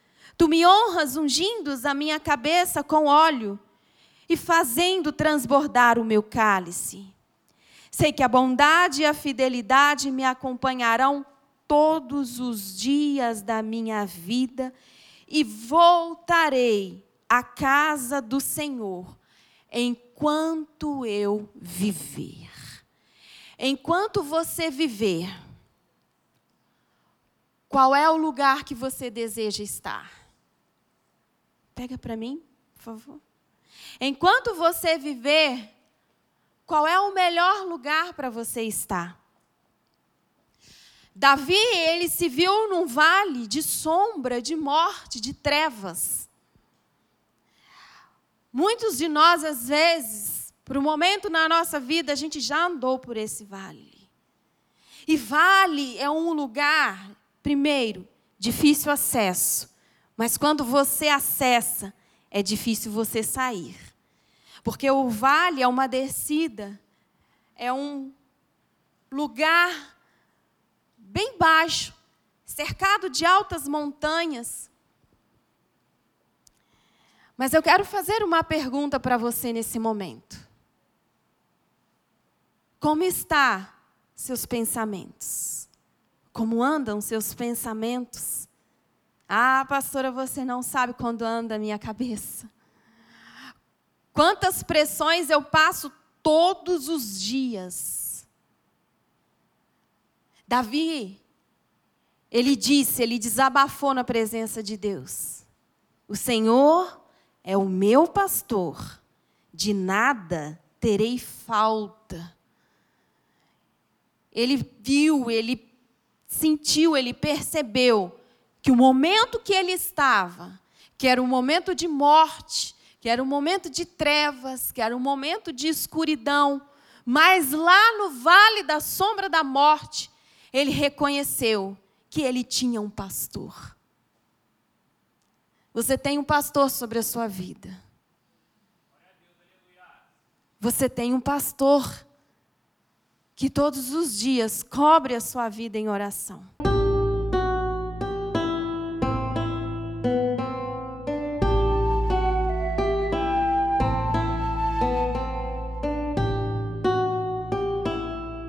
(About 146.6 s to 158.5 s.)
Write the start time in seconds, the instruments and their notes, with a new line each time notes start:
146.65 upright bass A1, nylon-string guitar G4
147.33 nylon-string guitar F#4
148.01 nylon-string guitar G4
148.35 nylon-string guitar E4
149.02 upright bass A1, nylon-string guitar C4
149.36 nylon-string guitar E4
150.04 nylon-string guitar B3
150.38 nylon-string guitar C4
151.07 nylon-string guitar D4
151.42 upright bass A1, nylon-string guitar G4, flute A5
152.10 nylon-string guitar F#4, flute F#5
152.45 flute F#5
152.49 flute E5
152.78 nylon-string guitar G4
153.12 nylon-string guitar E4, flute G5
153.80 upright bass A1, nylon-string guitar C4, flute B5
153.84 flute A5
154.14 nylon-string guitar E4
154.81 nylon-string guitar B3
155.15 nylon-string guitar C4
155.83 nylon-string guitar D4
156.17 upright bass A1, nylon-string guitar G4
156.84 nylon-string guitar F#4
157.52 nylon-string guitar G4
157.85 nylon-string guitar E4